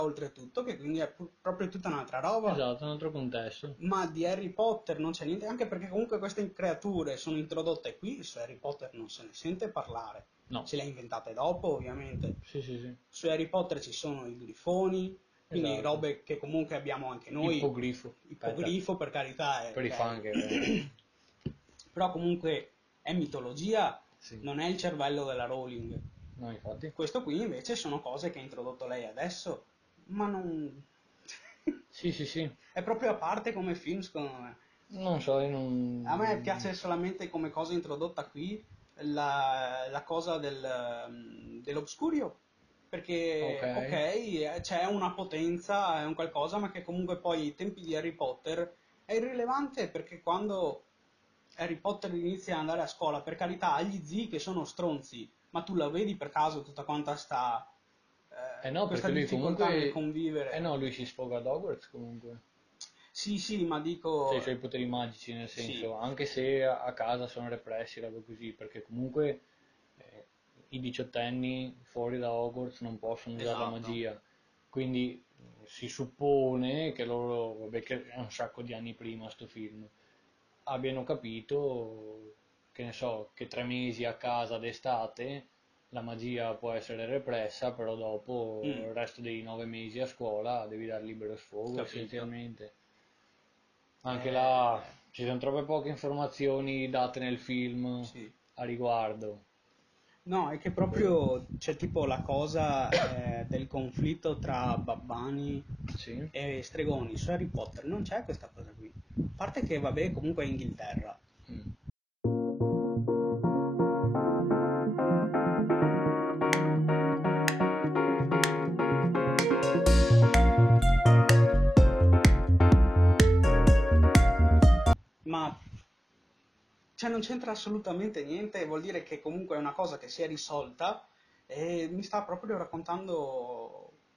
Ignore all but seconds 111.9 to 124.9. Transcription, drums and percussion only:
116.53 finger snap
117.48 finger snap
118.44 finger snap
119.39 finger snap
119.86 crash
120.34 finger snap
121.29 finger snap
121.77 kick
122.25 finger snap, kick
122.72 kick
123.20 finger snap, kick
123.67 kick
124.15 finger snap, kick
124.62 kick

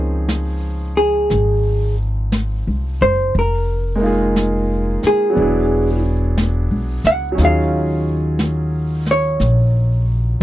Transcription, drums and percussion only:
0.29 brush sweep, snare, hi-hat pedal
1.30 brush sweep, snare
2.32 brush sweep, snare, hi-hat pedal
3.34 brush sweep
4.36 brush sweep, snare, hi-hat pedal
5.03 snare
5.36 brush sweep
6.37 brush sweep, snare, hi-hat pedal
7.05 snare
7.38 brush sweep, snare
8.39 brush sweep, snare, hi-hat pedal
9.06 snare
9.40 brush sweep, snare

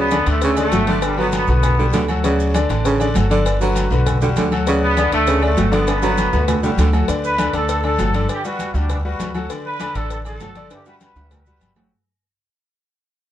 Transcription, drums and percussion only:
0.11 cowbell, high conga, low timbale, low agogo, short guiro, maracas
0.26 cowbell, low agogo, short guiro, maracas
0.42 cowbell, high conga, long guiro, maracas
0.56 high conga, low agogo, maracas
0.72 cowbell, high conga, low timbale, low agogo, short guiro, maracas
0.87 cowbell, high conga, short guiro, maracas
1.02 cowbell, high conga, low agogo, long guiro, maracas
1.18 high conga, low agogo
1.32 cowbell, high conga, low timbale, low agogo, short guiro, maracas
1.47 high conga, short guiro, maracas
1.63 cowbell, high conga, low conga, low agogo, long guiro, maracas
1.79 high conga
1.93 cowbell, high conga, low timbale, low agogo, short guiro, maracas
2.08 high conga, low agogo, short guiro, maracas
2.24 cowbell, high conga, low agogo, maracas
2.40 high conga, maracas
2.54 cowbell, high conga, low timbale, low agogo, short guiro, maracas
2.69 cowbell, low agogo, short guiro, maracas
2.85 cowbell, high conga, long guiro, maracas
3.00 high conga, low agogo, maracas
3.15 cowbell, high conga, low timbale, low agogo, short guiro, maracas
3.30 cowbell, high conga, short guiro, maracas
3.45 cowbell, high conga, low agogo, long guiro, maracas
3.61 high conga, low agogo, maracas
3.75 cowbell, high conga, low timbale, low agogo, short guiro, maracas
3.90 high conga, short guiro, maracas
4.06 cowbell, high conga, low conga, low agogo, long guiro, maracas
4.21 high conga, low conga, maracas
4.36 cowbell, high conga, low timbale, low agogo, short guiro, maracas
4.52 high conga, low agogo, short guiro, maracas
4.66 cowbell, high conga, low agogo, long guiro, maracas
4.82 high conga
4.97 cowbell, high conga, low timbale, low agogo, short guiro, maracas
5.12 cowbell, low agogo, short guiro, maracas
5.27 cowbell, high conga, maracas
5.43 high conga, low agogo
5.57 cowbell, high conga, low timbale, low agogo, short guiro, maracas
5.72 cowbell, high conga, short guiro, maracas
5.87 cowbell, high timbale, low agogo, long guiro, maracas
6.02 high timbale, low agogo, maracas
6.18 cowbell, high conga, low agogo, short guiro, maracas
6.33 high conga, high timbale, short guiro, maracas
6.48 cowbell, high conga, low conga, low timbale, low agogo, long guiro, maracas
6.63 high conga, low conga, low timbale, maracas
6.78 cowbell, high conga, low timbale, low agogo, short guiro, maracas
6.93 high conga, low timbale, low agogo, short guiro, maracas
7.08 cowbell, high conga, low agogo, long guiro, maracas
7.24 high conga, maracas
7.38 cowbell, high conga, low timbale, low agogo, short guiro, maracas
7.53 cowbell, low agogo, short guiro, maracas
7.69 cowbell, high conga, long guiro, maracas
7.84 high conga, low agogo
7.98 cowbell, high conga, low timbale, low agogo, short guiro, maracas
8.14 cowbell, high conga, short guiro, maracas
8.29 cowbell, high conga, low agogo, long guiro, maracas
8.44 high conga, low agogo, maracas
8.59 cowbell, high conga, low timbale, low agogo, short guiro, maracas
8.74 high conga, short guiro, maracas
8.89 cowbell, high conga, low conga, low agogo, long guiro, maracas
9.05 high conga
9.20 cowbell, high conga, low timbale, low agogo, short guiro, maracas
9.35 high conga, low agogo, short guiro, maracas
9.50 cowbell, high conga, low agogo, long guiro, maracas
9.65 high conga
9.80 cowbell, high conga, low timbale, low agogo, short guiro, maracas
9.95 cowbell, low agogo, short guiro, maracas
10.10 cowbell, high conga, long guiro, maracas
10.25 high conga, low agogo, maracas
10.40 cowbell, high conga, low timbale, low agogo, short guiro, maracas
10.55 cowbell, high conga, short guiro, maracas
10.70 cowbell, high conga, high timbale, low agogo, long guiro, maracas
10.86 high conga, high timbale, low agogo, maracas
11.01 cowbell, high conga, high timbale, low agogo, short guiro, maracas
11.16 high timbale, short guiro, maracas
11.31 cowbell, high conga, low conga, low timbale, low agogo, long guiro, maracas
11.46 high conga, low conga, maracas
11.61 cowbell, high conga, low agogo, short guiro, maracas
11.76 high conga, low timbale, low agogo, short guiro, maracas

